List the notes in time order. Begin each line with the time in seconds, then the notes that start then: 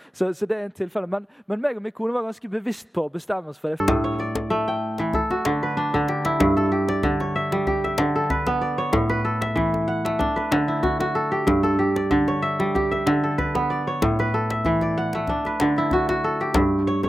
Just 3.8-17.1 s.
Already playing: G2 D3 G4 A4 B4 C#5 E5
3.88 A2, djembe slap, djembe bass
4.04 C#5
4.19 D5, djembe slap
4.35 djembe slap, djembe tone
4.50 A3, djembe slap
4.68 G5
4.98 E3, djembe slap
5.13 A4, djembe slap, djembe bass
5.31 F#4, djembe tone
5.45 D3, djembe slap
5.63 B4
5.77 D4
5.94 D3, djembe bass
6.08 G4, djembe slap
6.25 E4, djembe slap
6.40 G2, djembe slap, djembe bass
6.57 A4, djembe slap, djembe tone
6.72 G4
6.88 D5, djembe slap
7.03 D3, djembe bass
7.20 C#5, djembe tone
7.36 E5
7.52 G3, djembe slap
7.67 G4, djembe bass
7.84 E5, djembe tone
7.98 D3, djembe slap
8.16 A4
8.30 B4, djembe bass
8.47 B3, djembe slap, djembe tone
8.61 D5
8.78 C#5
8.93 A2, djembe slap, djembe bass
9.10 B4, djembe slap, djembe tone
9.25 A4
9.41 E5, djembe slap
9.56 E3, djembe bass
9.74 djembe tone
9.88 F#5
10.05 A3, djembe slap
10.19 D4, djembe bass
10.36 B4, djembe tone
10.52 D3, djembe slap
10.68 E4
10.83 F#4, djembe bass
11.00 F#4, djembe slap, djembe tone
11.15 A4
11.32 G4
11.47 G2, djembe slap, djembe bass
11.63 A4, djembe slap, djembe tone
11.79 G4
11.96 D5, djembe slap
12.11 D3, djembe bass
12.28 C#5, djembe tone
12.42 E5
12.59 G3, djembe slap
12.75 G4, djembe bass
12.91 E5, djembe tone
13.07 D3, djembe slap
13.24 A4
13.38 B4, djembe bass
13.55 B3, djembe slap, djembe tone
13.70 D5
13.87 C#5
14.02 A2, djembe slap, djembe bass
14.19 B4, djembe tone
14.34 A4, djembe slap
14.50 E5, djembe slap
14.65 E3, djembe bass
14.81 D5, djembe slap, djembe tone
14.98 F#5
15.13 A3, djembe slap
15.27 D4, djembe bass
15.45 B4, djembe slap, djembe tone
15.60 D3, djembe slap
15.76 E4, djembe slap
15.91 F#4, djembe bass
16.09 F#4, djembe slap, djembe tone
16.24 A4
16.40 G4, djembe slap
16.54 G2, djembe slap, djembe bass
16.87 C#5
17.03 C#5, djembe tone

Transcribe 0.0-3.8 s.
Så, så det er en tilfelle. Men, men meg og min kone var ganske bevisst på å bestemme oss for det